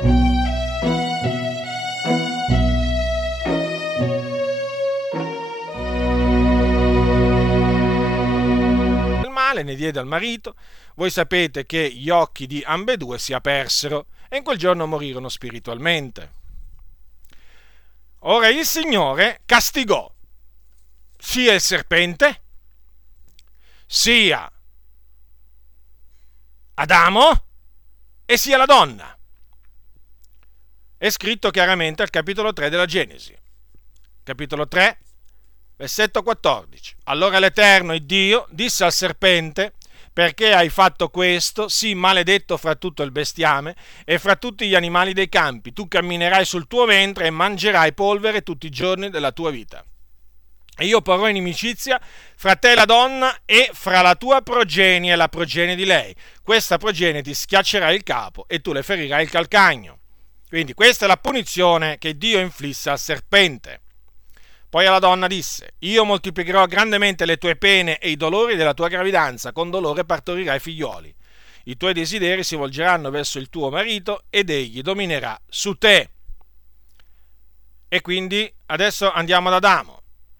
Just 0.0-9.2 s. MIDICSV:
0, 0, Header, 1, 6, 480
1, 0, Start_track
1, 0, Key_signature, 5, "major"
1, 0, Tempo, 796813
1, 28, Time_signature, 6, 3, 24, 8
1, 989, Tempo, 859599
1, 1469, Tempo, 956938
1, 1949, Tempo, 1092896
1, 2429, Tempo, 1181102
1, 4333, End_track
2, 0, Start_track
2, 0, Title_t, "Violin section"
2, 0, Program_c, 0, 48
2, 38, Note_on_c, 0, 79, 55
2, 266, Note_off_c, 0, 79, 0
2, 273, Note_on_c, 0, 76, 63
2, 505, Note_off_c, 0, 76, 0
2, 510, Note_on_c, 0, 78, 60
2, 745, Note_on_c, 0, 76, 60
2, 748, Note_off_c, 0, 78, 0
2, 991, Note_off_c, 0, 76, 0
2, 1001, Note_on_c, 0, 78, 68
2, 1465, Note_off_c, 0, 78, 0
2, 1470, Note_on_c, 0, 76, 60
2, 1950, Note_off_c, 0, 76, 0
2, 1952, Note_on_c, 0, 75, 61
2, 2183, Note_off_c, 0, 75, 0
2, 2190, Note_on_c, 0, 73, 58
2, 2675, Note_on_c, 0, 70, 42
2, 2678, Note_off_c, 0, 73, 0
2, 2916, Note_on_c, 0, 75, 39
2, 2918, Note_off_c, 0, 70, 0
2, 4333, Note_off_c, 0, 75, 0
2, 4333, End_track
3, 0, Start_track
3, 0, Title_t, "Violin section"
3, 0, Program_c, 1, 48
3, 502, Note_on_c, 1, 71, 40
3, 504, Note_on_c, 1, 64, 43
3, 681, Note_off_c, 1, 71, 0
3, 682, Note_off_c, 1, 64, 0
3, 1225, Note_on_c, 1, 64, 41
3, 1229, Note_on_c, 1, 71, 42
3, 1406, Note_off_c, 1, 64, 0
3, 1408, Note_off_c, 1, 71, 0
3, 1954, Note_on_c, 1, 66, 46
3, 1955, Note_on_c, 1, 70, 46
3, 2123, Note_off_c, 1, 66, 0
3, 2124, Note_off_c, 1, 70, 0
3, 2674, Note_on_c, 1, 70, 33
3, 2675, Note_on_c, 1, 66, 28
3, 2857, Note_off_c, 1, 70, 0
3, 2858, Note_off_c, 1, 66, 0
3, 2918, Note_on_c, 1, 66, 33
3, 2919, Note_on_c, 1, 71, 30
3, 4333, Note_off_c, 1, 66, 0
3, 4333, Note_off_c, 1, 71, 0
3, 4333, End_track
4, 0, Start_track
4, 0, Title_t, "Viola section"
4, 0, Program_c, 2, 48
4, 497, Note_on_c, 2, 59, 42
4, 498, Note_on_c, 2, 52, 42
4, 679, Note_off_c, 2, 52, 0
4, 679, Note_off_c, 2, 59, 0
4, 1226, Note_on_c, 2, 52, 45
4, 1227, Note_on_c, 2, 59, 51
4, 1407, Note_off_c, 2, 52, 0
4, 1407, Note_off_c, 2, 59, 0
4, 1953, Note_on_c, 2, 52, 43
4, 1953, Note_on_c, 2, 61, 45
4, 2123, Note_off_c, 2, 52, 0
4, 2123, Note_off_c, 2, 61, 0
4, 2673, Note_on_c, 2, 61, 34
4, 2674, Note_on_c, 2, 52, 35
4, 2856, Note_off_c, 2, 61, 0
4, 2857, Note_off_c, 2, 52, 0
4, 2917, Note_on_c, 2, 54, 33
4, 2918, Note_on_c, 2, 59, 31
4, 4333, Note_off_c, 2, 54, 0
4, 4333, Note_off_c, 2, 59, 0
4, 4333, End_track
5, 0, Start_track
5, 0, Title_t, "Cello section"
5, 0, Program_c, 3, 48
5, 27, Note_on_c, 3, 47, 53
5, 607, Note_off_c, 3, 47, 0
5, 742, Note_on_c, 3, 47, 54
5, 1335, Note_off_c, 3, 47, 0
5, 1469, Note_on_c, 3, 47, 58
5, 2058, Note_off_c, 3, 47, 0
5, 2183, Note_on_c, 3, 47, 52
5, 2795, Note_off_c, 3, 47, 0
5, 2917, Note_on_c, 3, 47, 33
5, 4333, Note_off_c, 3, 47, 0
5, 4333, End_track
6, 0, Start_track
6, 0, Title_t, "Double bass section"
6, 0, Program_c, 4, 48
6, 28, Note_on_c, 4, 35, 51
6, 475, Note_off_c, 4, 35, 0
6, 1473, Note_on_c, 4, 35, 54
6, 1931, Note_off_c, 4, 35, 0
6, 2919, Note_on_c, 4, 35, 33
6, 4333, Note_off_c, 4, 35, 0
6, 4333, End_track
0, 0, End_of_file